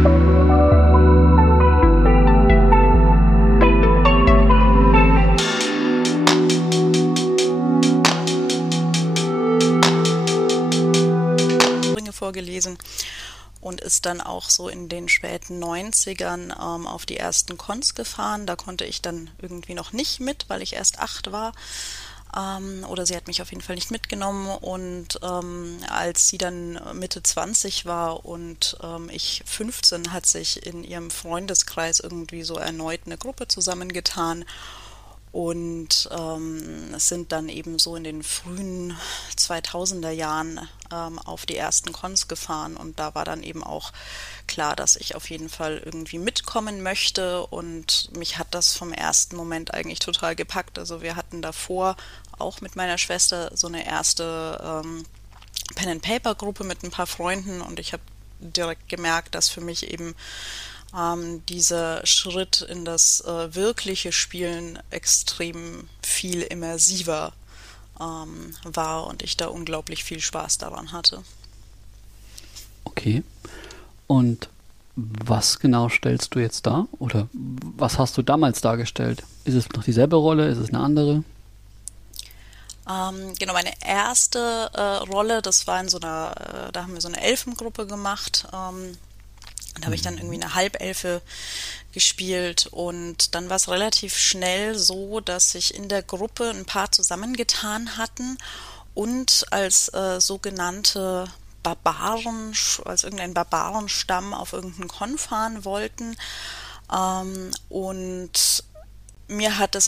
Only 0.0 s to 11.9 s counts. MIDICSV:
0, 0, Header, 1, 9, 480
1, 0, Start_track
1, 0, Key_signature, 2, "major"
1, 0, Tempo, 444444
1, 55, Time_signature, 4, 2, 24, 8
1, 12906, End_track
2, 0, Start_track
2, 0, Title_t, "Synth texture"
2, 0, Program_c, 0, 99
2, 0, Note_on_c, 0, 71, 81
2, 0, Note_on_c, 0, 78, 70
2, 0, Note_on_c, 0, 88, 86
2, 1936, Note_off_c, 0, 78, 0
2, 1973, Note_on_c, 0, 81, 68
2, 5772, Note_off_c, 0, 71, 0
2, 5772, Note_off_c, 0, 88, 0
2, 5776, Note_off_c, 0, 81, 0
2, 12906, End_track
3, 0, Start_track
3, 0, Title_t, "Synth pluck"
3, 0, Program_c, 1, 84
3, 0, Note_on_c, 1, 76, 79
3, 54, Note_on_c, 1, 64, 88
3, 292, Note_off_c, 1, 76, 0
3, 298, Note_on_c, 1, 66, 83
3, 531, Note_on_c, 1, 78, 95
3, 774, Note_on_c, 1, 76, 82
3, 1494, Note_off_c, 1, 64, 0
3, 1737, Note_off_c, 1, 66, 0
3, 1971, Note_on_c, 1, 64, 93
3, 1973, Note_off_c, 1, 78, 0
3, 1975, Note_off_c, 1, 76, 0
3, 2220, Note_on_c, 1, 69, 78
3, 2455, Note_on_c, 1, 81, 92
3, 2695, Note_on_c, 1, 76, 92
3, 3413, Note_off_c, 1, 64, 0
3, 3658, Note_off_c, 1, 69, 0
3, 3895, Note_off_c, 1, 81, 0
3, 3898, Note_on_c, 1, 64, 87
3, 4135, Note_off_c, 1, 76, 0
3, 4137, Note_on_c, 1, 69, 75
3, 4376, Note_on_c, 1, 81, 92
3, 4615, Note_on_c, 1, 76, 86
3, 5337, Note_off_c, 1, 64, 0
3, 5576, Note_off_c, 1, 69, 0
3, 5815, Note_off_c, 1, 76, 0
3, 5815, Note_off_c, 1, 81, 0
3, 12906, End_track
4, 0, Start_track
4, 0, Title_t, "Clean electric guitar"
4, 0, Program_c, 2, 27
4, 52, Note_on_c, 2, 73, 95
4, 505, Note_off_c, 2, 73, 0
4, 535, Note_on_c, 2, 74, 73
4, 986, Note_off_c, 2, 74, 0
4, 1013, Note_on_c, 2, 71, 80
4, 1465, Note_off_c, 2, 71, 0
4, 1486, Note_on_c, 2, 69, 79
4, 1718, Note_off_c, 2, 69, 0
4, 1729, Note_on_c, 2, 71, 83
4, 1960, Note_off_c, 2, 71, 0
4, 2217, Note_on_c, 2, 67, 75
4, 2893, Note_off_c, 2, 67, 0
4, 2934, Note_on_c, 2, 69, 81
4, 3386, Note_off_c, 2, 69, 0
4, 3907, Note_on_c, 2, 71, 98
4, 4352, Note_off_c, 2, 71, 0
4, 4375, Note_on_c, 2, 73, 85
4, 4826, Note_off_c, 2, 73, 0
4, 4853, Note_on_c, 2, 71, 71
4, 5305, Note_off_c, 2, 71, 0
4, 5330, Note_on_c, 2, 69, 93
4, 5561, Note_off_c, 2, 69, 0
4, 5576, Note_on_c, 2, 67, 66
4, 5803, Note_off_c, 2, 67, 0
4, 12906, End_track
5, 0, Start_track
5, 0, Title_t, "Analog synth pad"
5, 0, Program_c, 3, 89
5, 0, Note_on_c, 3, 52, 76
5, 0, Note_on_c, 3, 59, 74
5, 0, Note_on_c, 3, 62, 75
5, 0, Note_on_c, 3, 66, 90
5, 1937, Note_off_c, 3, 62, 0
5, 1937, Note_off_c, 3, 66, 0
5, 1973, Note_on_c, 3, 67, 90
5, 1974, Note_on_c, 3, 57, 72
5, 5772, Note_off_c, 3, 52, 0
5, 5772, Note_off_c, 3, 59, 0
5, 5776, Note_off_c, 3, 57, 0
5, 5776, Note_off_c, 3, 67, 0
5, 5815, Note_on_c, 3, 66, 90
5, 5816, Note_on_c, 3, 52, 82
5, 5817, Note_on_c, 3, 59, 76
5, 5817, Note_on_c, 3, 62, 77
5, 7717, Note_off_c, 3, 62, 0
5, 7733, Note_on_c, 3, 61, 75
5, 9617, Note_off_c, 3, 66, 0
5, 9618, Note_off_c, 3, 59, 0
5, 9635, Note_off_c, 3, 61, 0
5, 9655, Note_on_c, 3, 67, 74
5, 9656, Note_on_c, 3, 59, 75
5, 9656, Note_on_c, 3, 69, 93
5, 11556, Note_off_c, 3, 69, 0
5, 11576, Note_on_c, 3, 71, 92
5, 12906, Note_off_c, 3, 52, 0
5, 12906, Note_off_c, 3, 59, 0
5, 12906, Note_off_c, 3, 67, 0
5, 12906, Note_off_c, 3, 71, 0
5, 12906, End_track
6, 0, Start_track
6, 0, Title_t, "808-style bass"
6, 0, Program_c, 4, 38
6, 0, Note_on_c, 4, 38, 99
6, 732, Note_off_c, 4, 38, 0
6, 775, Note_on_c, 4, 38, 101
6, 1932, Note_off_c, 4, 38, 0
6, 1975, Note_on_c, 4, 31, 104
6, 2666, Note_off_c, 4, 31, 0
6, 2694, Note_on_c, 4, 30, 103
6, 3155, Note_off_c, 4, 30, 0
6, 3174, Note_on_c, 4, 31, 102
6, 4572, Note_off_c, 4, 31, 0
6, 4615, Note_on_c, 4, 31, 105
6, 5772, Note_off_c, 4, 31, 0
6, 12906, End_track
7, 0, Start_track
7, 0, Title_t, "Downlifter"
7, 0, Program_c, 5, 103
7, 0, Note_on_c, 5, 60, 82
7, 1975, Note_off_c, 5, 60, 0
7, 12906, End_track
8, 0, Start_track
8, 0, Title_t, "Swell"
8, 0, Program_c, 6, 103
8, 1975, Note_on_c, 6, 60, 79
8, 5815, Note_off_c, 6, 60, 0
8, 12906, End_track
9, 0, Start_track
9, 0, Title_t, "Drums"
9, 5815, Note_on_c, 9, 42, 73
9, 5815, Note_on_c, 9, 49, 91
9, 5923, Note_off_c, 9, 42, 0
9, 5923, Note_off_c, 9, 49, 0
9, 6055, Note_on_c, 9, 42, 86
9, 6163, Note_off_c, 9, 42, 0
9, 6534, Note_on_c, 9, 42, 61
9, 6642, Note_off_c, 9, 42, 0
9, 6777, Note_on_c, 9, 42, 68
9, 6783, Note_on_c, 9, 39, 105
9, 6885, Note_off_c, 9, 42, 0
9, 6891, Note_off_c, 9, 39, 0
9, 7016, Note_on_c, 9, 42, 77
9, 7124, Note_off_c, 9, 42, 0
9, 7256, Note_on_c, 9, 42, 66
9, 7364, Note_off_c, 9, 42, 0
9, 7494, Note_on_c, 9, 42, 56
9, 7602, Note_off_c, 9, 42, 0
9, 7736, Note_on_c, 9, 42, 69
9, 7844, Note_off_c, 9, 42, 0
9, 7975, Note_on_c, 9, 42, 86
9, 8083, Note_off_c, 9, 42, 0
9, 8454, Note_on_c, 9, 42, 62
9, 8562, Note_off_c, 9, 42, 0
9, 8697, Note_on_c, 9, 42, 69
9, 8703, Note_on_c, 9, 39, 104
9, 8805, Note_off_c, 9, 42, 0
9, 8811, Note_off_c, 9, 39, 0
9, 8935, Note_on_c, 9, 42, 76
9, 9043, Note_off_c, 9, 42, 0
9, 9176, Note_on_c, 9, 42, 69
9, 9284, Note_off_c, 9, 42, 0
9, 9414, Note_on_c, 9, 42, 55
9, 9522, Note_off_c, 9, 42, 0
9, 9655, Note_on_c, 9, 42, 73
9, 9763, Note_off_c, 9, 42, 0
9, 9895, Note_on_c, 9, 42, 86
9, 10003, Note_off_c, 9, 42, 0
9, 10374, Note_on_c, 9, 42, 63
9, 10482, Note_off_c, 9, 42, 0
9, 10616, Note_on_c, 9, 42, 73
9, 10623, Note_on_c, 9, 39, 102
9, 10724, Note_off_c, 9, 42, 0
9, 10731, Note_off_c, 9, 39, 0
9, 10855, Note_on_c, 9, 42, 78
9, 10963, Note_off_c, 9, 42, 0
9, 11095, Note_on_c, 9, 42, 71
9, 11203, Note_off_c, 9, 42, 0
9, 11334, Note_on_c, 9, 42, 56
9, 11442, Note_off_c, 9, 42, 0
9, 11576, Note_on_c, 9, 42, 70
9, 11684, Note_off_c, 9, 42, 0
9, 11815, Note_on_c, 9, 42, 90
9, 11923, Note_off_c, 9, 42, 0
9, 12295, Note_on_c, 9, 42, 63
9, 12403, Note_off_c, 9, 42, 0
9, 12415, Note_on_c, 9, 42, 37
9, 12523, Note_off_c, 9, 42, 0
9, 12536, Note_on_c, 9, 42, 68
9, 12542, Note_on_c, 9, 39, 104
9, 12644, Note_off_c, 9, 42, 0
9, 12650, Note_off_c, 9, 39, 0
9, 12774, Note_on_c, 9, 42, 74
9, 12882, Note_off_c, 9, 42, 0
9, 12906, End_track
0, 0, End_of_file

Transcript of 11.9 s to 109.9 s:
Ringe vorgelesen und ist dann auch so in den späten 90ern ähm, auf die ersten Cons gefahren. Da konnte ich dann irgendwie noch nicht mit, weil ich erst acht war. Ähm, oder sie hat mich auf jeden Fall nicht mitgenommen. Und ähm, als sie dann Mitte 20 war und ähm, ich 15, hat sich in ihrem Freundeskreis irgendwie so erneut eine Gruppe zusammengetan und ähm, sind dann eben so in den frühen 2000er Jahren ähm, auf die ersten Cons gefahren. Und da war dann eben auch klar, dass ich auf jeden Fall irgendwie mitkommen möchte. Und mich hat das vom ersten Moment eigentlich total gepackt. Also wir hatten davor auch mit meiner Schwester so eine erste ähm, Pen-and-Paper-Gruppe mit ein paar Freunden. Und ich habe direkt gemerkt, dass für mich eben ähm, dieser Schritt in das äh, wirkliche Spielen extrem viel immersiver ähm, war und ich da unglaublich viel Spaß daran hatte. Okay. Und was genau stellst du jetzt dar? Oder was hast du damals dargestellt? Ist es noch dieselbe Rolle? Ist es eine andere? Ähm, genau, meine erste äh, Rolle, das war in so einer, äh, da haben wir so eine Elfengruppe gemacht. Ähm, da habe ich dann irgendwie eine Halbelfe gespielt und dann war es relativ schnell so, dass sich in der Gruppe ein paar zusammengetan hatten und als äh, sogenannte Barbaren, als irgendein Barbarenstamm auf irgendeinen Kon fahren wollten. Ähm, und mir hat das,